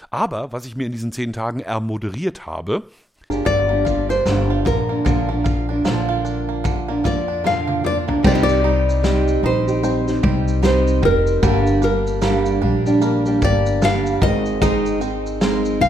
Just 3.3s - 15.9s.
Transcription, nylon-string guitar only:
3.30 3.46 G#4 medium
3.46 4.10 D5 loud
4.10 4.67 C5 medium
4.67 5.82 A#4 medium
7.06 7.46 D5 medium
7.47 7.83 F5 medium
7.86 7.97 D5 loud
8.27 8.34 D5 loud
8.35 8.42 D#5 medium
8.43 9.41 D5 loud
9.46 10.64 C5 medium
10.65 11.01 C5 medium
11.05 11.80 A#4 medium
11.84 12.59 A#4 medium
13.44 13.84 D5 loud
13.85 14.23 F5 loud
14.23 14.59 D#5 loud
14.62 15.81 D#5 medium
15.81 15.90 F5 medium

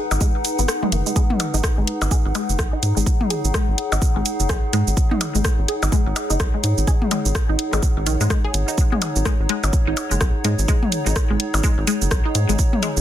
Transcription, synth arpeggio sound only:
0.21 0.27 G#3 loud
0.59 0.65 B3 medium
0.83 0.87 G#3 loud
0.92 0.98 A#3 medium
1.06 1.09 G#3 medium
1.16 1.22 G#3 loud
1.54 1.60 D#4 medium
1.78 1.84 G#3 medium
2.11 2.20 G#4 medium
2.35 2.41 G#3 loud
2.73 2.79 D#4 medium
2.97 3.03 G#3 medium
3.30 3.39 G#4 medium
3.54 3.60 G#3 loud
3.92 3.98 D#4 medium
4.16 4.22 G#3 medium
4.49 4.58 G#4 medium
4.73 4.79 G#3 loud
5.11 5.17 D#4 medium
5.35 5.41 G#3 medium
5.68 5.77 G#4 medium
5.92 5.98 G#3 loud
6.30 6.36 D#4 medium
6.54 6.60 G#3 medium
6.87 6.96 G#4 medium
7.11 7.17 G#3 loud
7.49 7.55 D#4 medium
7.73 7.79 G#3 medium
8.06 8.15 D#3 loud
8.21 8.23 G#3 loud
8.30 8.36 G#3 loud
8.44 8.49 G#4 loud
8.68 8.71 D#4 medium
8.92 8.98 G#3 medium
9.25 9.29 G#3 loud
9.49 9.55 G#3 loud
9.87 9.93 D#4 medium
10.11 10.17 G#3 medium
10.44 10.48 G#3 loud
10.68 10.74 G#3 loud
11.06 11.13 D#4 medium
11.30 11.36 G#3 medium
11.64 11.67 G#3 loud
11.87 11.93 G#3 loud
12.25 12.32 D#4 medium
12.49 12.55 G#3 medium
12.83 12.86 G#3 loud

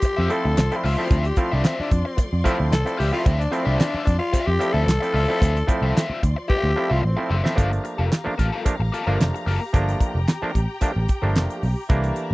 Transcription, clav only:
0.03 0.10 C4 soft
0.03 0.10 E4 soft
0.29 0.57 F3 loud
0.29 0.57 A3 medium
0.29 0.57 C4 medium
0.29 0.58 E4 loud
0.71 0.89 F3 medium
0.71 0.89 A3 medium
0.71 0.89 C4 medium
0.71 0.89 E4 medium
0.98 1.25 F3 medium
0.98 1.25 A3 medium
0.98 1.26 C4 medium
0.98 1.26 E4 medium
1.37 1.74 F3 medium
1.37 1.74 A3 medium
1.37 1.74 C4 medium
1.37 1.75 E4 medium
1.91 1.98 C4 soft
1.91 1.99 E4 soft
2.18 2.25 C4 soft
2.18 2.26 E4 soft
2.44 2.72 F3 loud
2.44 2.72 A3 loud
2.44 2.72 C4 medium
2.44 2.72 E4 loud
2.85 3.03 F3 medium
2.85 3.04 A3 medium
2.85 3.04 C4 medium
2.85 3.04 E4 medium
3.12 3.40 F3 medium
3.12 3.40 A3 medium
3.12 3.40 C4 medium
3.12 3.41 E4 medium
3.51 3.89 F3 loud
3.51 3.89 A3 medium
3.51 3.89 C4 medium
3.51 3.90 E4 loud
4.06 4.14 C4 soft
4.06 4.14 E4 soft
4.33 4.40 C4 soft
4.33 4.41 E4 soft
4.59 4.87 F3 medium
4.59 4.87 A3 medium
4.59 4.88 C4 medium
4.59 4.88 E4 loud
5.02 5.20 F3 medium
5.02 5.20 A3 medium
5.02 5.20 C4 medium
5.02 5.20 E4 medium
5.28 5.56 F3 medium
5.28 5.56 A3 medium
5.28 5.57 C4 medium
5.28 5.57 E4 medium
5.67 6.05 F3 loud
5.67 6.05 A3 loud
5.67 6.05 C4 loud
5.67 6.05 E4 loud
6.22 6.29 C4 soft
6.22 6.30 E4 soft
6.49 6.56 C4 soft
6.49 6.57 E4 soft
6.76 7.04 F3 loud
6.76 7.04 A3 medium
6.76 7.04 C4 medium
6.76 7.04 E4 loud
7.17 7.35 F3 medium
7.17 7.35 A3 medium
7.17 7.36 C4 medium
7.17 7.36 E4 medium
7.44 7.54 F3 medium
7.44 7.55 A3 medium
7.44 7.58 C4 medium
7.44 7.58 E4 medium
7.56 8.03 F3 medium
7.56 8.03 A3 medium
7.56 8.03 A#3 medium
7.56 8.03 D4 loud
8.24 8.34 F3 medium
8.24 8.34 A3 medium
8.24 8.34 A#3 medium
8.24 8.35 D4 loud
8.39 8.46 D4 soft
8.65 8.75 F3 medium
8.65 8.75 A3 medium
8.65 8.75 A#3 medium
8.65 8.76 D4 loud
8.81 8.87 D4 soft
9.06 9.52 F3 medium
9.06 9.52 A3 medium
9.06 9.52 A#3 medium
9.06 9.53 D4 medium
9.73 10.20 F3 loud
9.73 10.20 A3 medium
9.73 10.20 A#3 loud
9.73 10.20 D4 loud
10.42 10.51 F3 loud
10.42 10.51 A3 medium
10.42 10.51 A#3 medium
10.42 10.51 D4 loud
10.81 10.91 F3 medium
10.81 10.92 A3 medium
10.81 10.92 A#3 medium
10.81 10.92 D4 loud
10.97 11.03 D4 soft
11.22 11.68 F3 medium
11.22 11.68 A3 medium
11.22 11.68 A#3 medium
11.22 11.68 D4 medium
11.89 12.34 E3 loud
11.89 12.34 A3 medium
11.89 12.34 A#3 loud
11.89 12.34 D4 loud

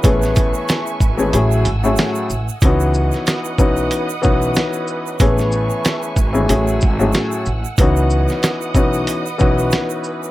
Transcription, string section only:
0.00 1.29 B4 medium
0.05 1.32 E5 medium
0.05 2.60 G#5 medium
0.05 1.32 C#6 medium
1.33 2.61 A3 medium
1.33 2.61 F#5 medium
1.33 2.61 E6 medium
2.62 6.45 B4 medium
2.62 5.18 D#5 medium
2.62 5.18 F#5 medium
2.62 5.18 D#6 medium
5.20 6.48 E5 medium
5.20 7.76 G#5 medium
5.20 6.48 C#6 medium
6.48 7.76 A3 medium
6.48 10.31 F#5 medium
6.48 7.77 E6 medium
7.79 10.31 B4 medium
7.79 10.31 D#5 medium
7.79 10.31 D#6 loud

